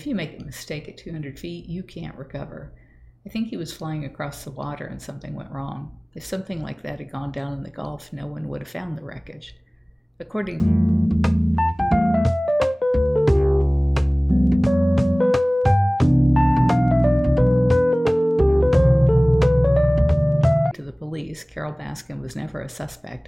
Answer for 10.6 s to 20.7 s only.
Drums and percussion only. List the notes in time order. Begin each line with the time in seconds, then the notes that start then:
10.89 cajon slap
11.24 cajon slap
11.57 cajon slap
11.92 cajon slap
12.25 cajon bass
12.48 cajon slap
12.61 cajon slap
12.94 cajon slap
13.28 cajon bass
13.61 cajon slap
13.97 cajon slap
14.29 cajon slap
14.64 cajon bass, cajon slap
14.98 cajon bass
15.34 cajon slap
15.65 cajon bass
16.00 cajon bass
16.34 cajon slap
16.69 cajon slap
17.02 cajon slap
17.37 cajon slap
17.70 cajon bass
17.93 cajon slap
18.07 cajon slap
18.39 cajon slap
18.73 cajon bass
19.07 cajon slap
19.42 cajon slap
19.65 cajon slap
19.75 cajon slap
20.09 cajon bass, cajon slap
20.43 cajon bass